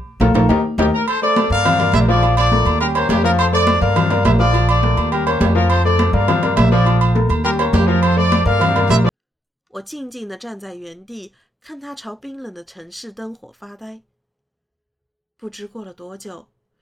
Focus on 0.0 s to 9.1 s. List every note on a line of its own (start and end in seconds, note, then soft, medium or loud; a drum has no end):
0.20 0.31 A#1 loud
0.20 0.30 F4 loud
0.20 0.30 A4 loud
0.20 0.30 A#4 medium
0.20 high conga loud
0.20 high timbale loud
0.34 0.45 A#1 loud
0.34 0.44 F4 medium
0.34 0.44 A4 loud
0.34 0.44 A#4 loud
0.34 high conga loud
0.34 high timbale loud
0.49 0.60 D#2 loud
0.49 0.59 D#4 loud
0.49 0.59 G4 loud
0.49 0.59 A#4 loud
0.49 high conga loud
0.49 high timbale loud
0.78 0.89 D#2 loud
0.78 0.88 D#4 loud
0.78 0.88 G4 loud
0.78 0.86 G4 medium
0.78 0.88 A#4 medium
0.78 high conga loud
0.78 high timbale loud
0.93 1.07 A#4 loud
1.07 1.21 A4 medium
1.07 1.21 C5 loud
1.07 high conga soft
1.07 low agogo loud
1.22 1.46 A3 medium
1.22 1.62 A4 medium
1.22 1.46 A4 medium
1.22 1.46 C5 medium
1.22 1.49 D5 loud
1.22 high conga soft
1.36 high conga loud
1.36 low timbale medium
1.36 low agogo medium
1.50 1.91 G2 loud
1.50 1.63 A#3 medium
1.50 1.63 A#4 medium
1.50 2.05 A#4 medium
1.50 2.05 D5 medium
1.50 1.63 D5 medium
1.50 1.91 F5 loud
1.50 high conga soft
1.65 1.77 F3 medium
1.65 1.77 F4 medium
1.65 1.77 F5 medium
1.65 high conga soft
1.65 low conga medium
1.65 low agogo loud
1.79 2.03 A#3 medium
1.79 2.03 A#4 medium
1.79 2.03 D5 medium
1.79 high conga soft
1.79 low conga medium
1.79 low agogo medium
1.93 2.60 A#1 loud
1.93 2.01 E5 loud
1.93 high conga loud
1.93 low timbale medium
1.93 low agogo loud
2.08 2.20 F3 loud
2.08 2.20 F4 loud
2.08 2.36 F4 medium
2.08 2.36 A4 medium
2.08 2.36 D5 loud
2.08 2.21 F5 loud
2.08 high conga soft
2.22 2.46 F3 medium
2.22 2.46 F4 medium
2.22 2.47 F5 medium
2.22 low agogo medium
2.37 2.78 F4 medium
2.37 2.78 A4 medium
2.37 2.78 D5 loud
2.37 high conga soft
2.37 low agogo loud
2.51 2.75 A3 medium
2.51 2.75 A4 medium
2.51 2.76 A#4 medium
2.51 high conga medium
2.51 low timbale medium
2.65 3.06 D#2 loud
2.65 low agogo medium
2.80 2.92 G3 medium
2.80 3.35 C#4 medium
2.80 2.93 G4 medium
2.80 3.09 G4 medium
2.80 2.88 A#4 loud
2.80 2.93 G5 medium
2.80 high conga soft
2.80 low agogo loud
2.95 3.19 A#3 medium
2.95 3.19 A#4 medium
2.95 3.09 C5 loud
2.95 3.19 C#5 medium
2.95 high conga soft
2.95 low agogo loud
3.09 3.76 F2 loud
3.09 3.23 G4 medium
3.09 high conga medium
3.09 low timbale loud
3.09 low agogo medium
3.24 3.48 F3 loud
3.24 3.48 F4 loud
3.24 3.31 A#4 loud
3.24 3.48 F5 loud
3.39 3.53 A4 medium
3.39 3.45 C5 loud
3.39 low agogo loud
3.53 3.76 A3 medium
3.53 3.76 A4 medium
3.53 3.94 A4 medium
3.53 3.77 C5 medium
3.53 3.80 D5 loud
3.53 high conga soft
3.67 high conga loud
3.67 low timbale medium
3.67 low agogo medium
3.81 4.22 G2 loud
3.81 3.93 A#3 medium
3.81 3.93 A#4 medium
3.81 4.36 A#4 medium
3.81 3.94 D5 medium
3.81 4.36 D5 medium
3.81 4.22 F5 loud
3.81 high conga soft
3.96 4.08 F3 medium
3.96 4.08 F4 medium
3.96 4.08 F5 medium
3.96 high conga soft
3.96 low conga medium
3.96 low agogo loud
4.10 4.34 A#3 medium
4.10 4.34 A#4 medium
4.10 4.34 D5 medium
4.10 high conga soft
4.10 low conga medium
4.10 low agogo medium
4.25 4.92 A#1 loud
4.25 4.32 E5 loud
4.25 high conga loud
4.25 low timbale medium
4.25 low agogo loud
4.39 4.51 F3 loud
4.39 4.52 F4 loud
4.39 4.69 F4 medium
4.39 4.68 A4 medium
4.39 4.67 D5 loud
4.39 4.52 F5 loud
4.39 high conga soft
4.53 4.78 F3 medium
4.53 4.78 F4 medium
4.53 4.78 F5 medium
4.53 high conga soft
4.53 low agogo medium
4.68 5.10 F4 medium
4.68 5.10 A4 medium
4.68 5.09 D5 loud
4.68 high conga soft
4.68 low agogo loud
4.83 5.07 A3 medium
4.83 5.07 A4 medium
4.83 5.07 A#4 medium
4.83 high conga medium
4.83 low timbale medium
4.97 5.38 D#2 loud
4.97 low agogo medium
5.12 5.24 G3 medium
5.12 5.67 C#4 medium
5.12 5.24 G4 medium
5.12 5.40 G4 medium
5.12 5.26 A#4 medium
5.12 5.24 G5 medium
5.12 high conga soft
5.12 low agogo medium
5.26 5.50 A#3 medium
5.26 5.50 A#4 medium
5.26 5.40 C5 medium
5.26 5.50 C#5 medium
5.26 high conga soft
5.26 low agogo loud
5.40 6.08 F2 loud
5.40 5.55 G4 medium
5.40 high conga loud
5.40 low timbale medium
5.40 low agogo medium
5.55 5.79 F3 loud
5.55 5.79 F4 loud
5.55 5.69 A#4 medium
5.55 5.79 F5 loud
5.70 5.83 A4 medium
5.70 5.84 C5 loud
5.70 low agogo loud
5.84 6.09 A3 medium
5.84 6.25 A4 medium
5.84 6.09 A4 medium
5.84 6.09 C5 medium
5.84 6.12 D5 loud
5.84 high conga soft
5.99 high conga loud
5.99 low timbale medium
5.99 low agogo medium
6.13 6.54 G2 loud
6.13 6.25 A#3 medium
6.13 6.26 A#4 medium
6.13 6.68 A#4 medium
6.13 6.26 D5 medium
6.13 6.68 D5 medium
6.13 6.57 F5 medium
6.13 high conga soft
6.28 6.40 F3 medium
6.28 6.40 F4 medium
6.28 6.41 F5 medium
6.28 high conga soft
6.28 low conga medium
6.28 low agogo loud
6.42 6.66 A#3 medium
6.42 6.67 A#4 medium
6.42 6.67 D5 medium
6.42 high conga soft
6.42 low conga medium
6.42 low agogo medium
6.56 7.24 A#1 loud
6.56 6.70 E5 loud
6.56 high conga medium
6.56 low timbale medium
6.56 low agogo loud
6.72 6.84 F3 loud
6.72 6.84 F4 loud
6.72 7.26 F4 medium
6.72 7.26 A4 medium
6.72 6.99 D5 medium
6.72 6.84 F5 loud
6.72 high conga soft
6.86 7.10 F3 medium
6.86 7.10 F4 medium
6.86 7.10 F5 medium
6.86 high conga soft
6.86 low agogo medium
7.01 high conga soft
7.01 low agogo loud
7.15 7.39 A3 medium
7.15 7.39 A4 medium
7.15 7.39 A#4 medium
7.15 high conga medium
7.15 low timbale medium
7.29 7.70 D#2 loud
7.29 low agogo loud
7.44 7.56 G3 medium
7.44 7.99 C#4 medium
7.44 7.56 G4 medium
7.44 7.72 G4 medium
7.44 7.51 A#4 loud
7.44 7.57 G5 medium
7.44 high conga soft
7.44 low agogo medium
7.59 7.83 A#3 medium
7.59 7.83 A#4 medium
7.59 7.65 C5 loud
7.59 7.83 C#5 medium
7.59 high conga soft
7.59 low agogo loud
7.73 8.41 F2 loud
7.73 7.87 G4 loud
7.73 high conga medium
7.73 low timbale loud
7.73 low agogo medium
7.88 8.12 F3 loud
7.88 8.12 F4 medium
7.88 8.02 A#4 medium
7.88 8.12 F5 loud
8.02 8.17 A4 medium
8.02 8.17 C5 loud
8.02 low agogo loud
8.16 8.41 A3 medium
8.16 8.41 A4 medium
8.16 8.58 A4 medium
8.16 8.41 C5 medium
8.16 8.46 D5 loud
8.16 high conga soft
8.32 high conga loud
8.32 low timbale medium
8.32 low agogo medium
8.45 8.86 G2 loud
8.45 8.58 A#3 medium
8.45 8.58 A#4 medium
8.45 9.01 A#4 medium
8.45 8.58 D5 medium
8.45 9.01 D5 medium
8.45 8.87 F5 loud
8.45 high conga soft
8.60 8.72 F3 medium
8.60 8.72 F4 medium
8.60 8.72 F5 medium
8.60 high conga soft
8.60 low conga medium
8.60 low agogo loud
8.75 8.99 A#3 medium
8.75 8.99 A#4 medium
8.75 8.99 D5 medium
8.75 high conga soft
8.75 low conga medium
8.75 low agogo medium
8.89 9.09 A#1 loud
8.89 8.97 E5 loud
8.89 high conga loud
8.89 low timbale medium
8.89 low agogo loud
9.04 9.09 F3 loud
9.04 9.09 F4 loud
9.04 9.09 F4 medium
9.04 9.09 A4 medium
9.04 9.09 D5 loud
9.04 9.09 F5 loud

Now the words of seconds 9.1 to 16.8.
我静静地站在原地，看他朝冰冷的城市灯火发呆。不知过了多久，